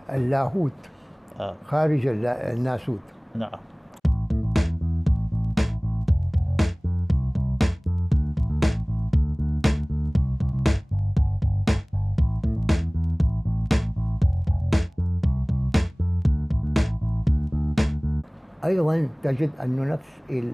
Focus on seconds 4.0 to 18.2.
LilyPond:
<<
  \new Staff \with { instrumentName = "Picked electric bass" } { \clef bass \time 4/4 \key a \minor \tempo 4 = 118 a,,16 r16 a,16 a,,16 r8 e,16 r16 a,,16 r16 a,,16 r16 a,,16 r16 a,,16 r16 | f,,16 r16 f,,16 f,,16 f,16 r16 f,16 r16 c,16 r16 c,16 r16 f,16 r16 f,16 r16 | d,16 r16 a,,16 d,16 a,,16 r16 a,,16 r16 d,16 r16 d,16 r16 d,16 r16 d,16 r16 | c,16 r16 c,16 c,16 g,,16 r16 g,,16 r16 g,,16 r16 g,,16 r16 g,,16 r16 g,,16 r16 |
a,,16 r16 a,16 a,,16 r8 e,16 r16 a,,16 r16 a,,16 r16 a,,16 r16 a,,16 r16 | f,,16 r16 f,,16 f,,16 f,16 r16 f,16 r16 c,16 r16 c,16 r16 f,16 r16 f,16 r16 | d,16 r16 a,,16 d,16 a,,16 r16 a,,16 r16 d,16 r16 d,16 r16 d,16 r16 d,16 r16 | }
  \new DrumStaff \with { instrumentName = "Drums" } \drummode { \time 4/4 bd8 bd8 <bd sn>4 bd4 <bd sn>4 | bd8 bd8 <bd sn>4 bd8 bd8 <bd sn>4 | bd8 bd8 <bd sn>4 bd4 <bd sn>4 | bd8 bd8 <bd sn>4 bd8 bd8 <bd sn>4 |
bd8 bd8 <bd sn>4 bd4 <bd sn>4 | bd8 bd8 <bd sn>4 bd8 bd8 <bd sn>4 | bd8 bd8 <bd sn>4 bd4 <bd sn>4 | }
>>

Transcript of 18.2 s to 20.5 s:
أيضا تجد أنه نفس